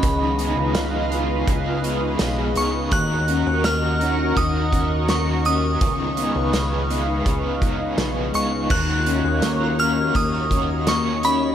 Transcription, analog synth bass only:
X:1
M:4/4
L:1/16
Q:1/4=83
K:Ebm
V:1 name="Analog synth bass" clef=bass
D,,3 D,, D,,4 D,,4 C,,2 D,,2 | E,,3 E,, E,,4 E,,8 | D,,3 D,, D,,4 D,,4 C,,2 D,,2 | E,,3 E,, E,,4 E,,8 |]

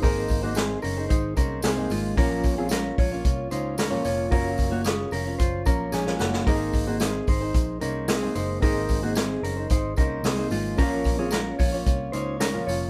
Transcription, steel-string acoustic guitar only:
X:1
M:4/4
L:1/16
Q:1/4=111
K:Abmix
V:1 name="Steel-string acoustic guitar"
[A,B,EAc]3 [EAc]4 [EAc]3 [B,EAc]3 [A,B,EAc]3 | [B,,F,B,DFd]3 [B,DFd]4 [B,DFd]3 [B,DFd]3 [B,,F,B,DFd]3 | [G,B,DFd]3 [DFd]4 [DFd]3 [B,DFd]3 [G,B,DFd]3 | [A,B,EAc]3 [EAc]4 [EAc]3 [B,EAc]3 [A,B,EAc]3 |
[A,B,EAc]3 [EAc]4 [EAc]3 [B,EAc]3 [A,B,EAc]3 | [B,,F,B,DFd]3 [B,DFd]4 [B,DFd]3 [B,DFd]3 [B,,F,B,DFd]3 |]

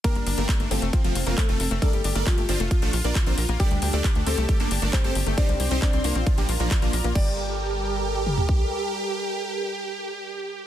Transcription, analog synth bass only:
X:1
M:4/4
L:1/16
Q:1/4=135
K:Gm
V:1 name="Analog synth bass" clef=bass
z G,,, G,,, G,,, z G,,, G,,, F,,, z F,,, F,,, F,,, z F,,, F,,, F,,, | z G,,, G,,, G,,, z G,,, G,,, F,,, z B,,, B,,, B,,, z B,,, B,,, B,,, | z D,, D,, D,, z D,, D,, C,, z G,,, G,,, G,,, z G,,, G,,, G,,, | z C,, C,, C,, z C,, C,, B,,, z B,,, B,,, B,,, z B,,, B,,, B,,, |
G,,,12 z4 | z16 |]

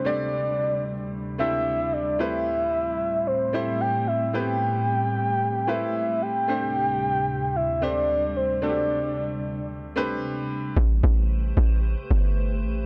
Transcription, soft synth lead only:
X:1
M:4/4
L:1/8
Q:"Swing 16ths" 1/4=112
K:Am
V:1 name="Soft synth lead"
d4 z e2 d | e4 c e g e | g4- g e2 g- | g4 e d2 c |
d4 z4 | z8 |]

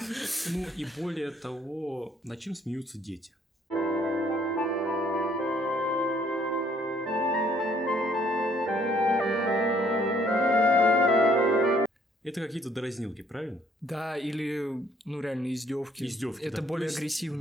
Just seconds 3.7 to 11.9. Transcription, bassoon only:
X:1
M:6/8
L:1/8
Q:3/8=74
K:C
V:1 name="Bassoon" clef=bass
G,,3 G,,3 | C,3 C,3 | [K:F] F,,6 | G,,6 |
A,,3 B,,3 |]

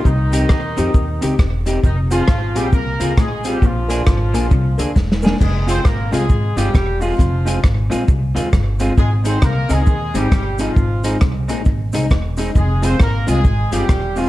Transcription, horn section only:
X:1
M:4/4
L:1/8
Q:"Swing" 1/4=134
K:Fm
V:1 name="Horn section"
[E,E]6 z2 | [E,E] [F,F]2 [G,G] [B,B]2 [A,A] [G,G] | [F,F]6 z2 | [A,A] [Cc] [B,B] [A,A]2 [G,G]2 [F,F]- |
[F,F]2 z6 | [A,A] [Cc] [B,B] [A,A]2 [G,G]2 [F,F]- | [F,F]2 z6 | [A,A] [Cc] [B,B] [A,A]2 [G,G]2 [F,F] |]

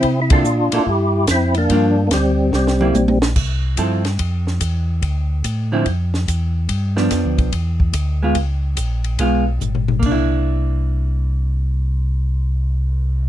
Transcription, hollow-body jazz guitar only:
X:1
M:4/4
L:1/8
Q:"Swing" 1/4=144
K:Cmix
V:1 name="Hollow-body jazz guitar"
z [B,EA] z [B,EA] z4 | [F,B,D] z4 [G,B,E] z2 | z2 [F,CEA] z4 z | z3 [D,F,CE] z4 |
z [F,=B,D]3 z3 [_A,B,F] | z4 [_A,_CF] z3 | [B,DE]8- | [B,DE]8 |]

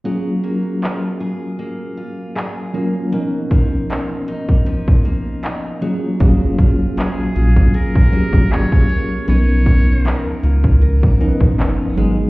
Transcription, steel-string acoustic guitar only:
X:1
M:4/4
L:1/8
Q:"Swing 16ths" 1/4=78
K:F#
V:1 name="Steel-string acoustic guitar"
F, A, E G A, E G A, | B,, E, A, D E, A, D F, | F, E G E G A, E A, | B, E A E A D E G, |]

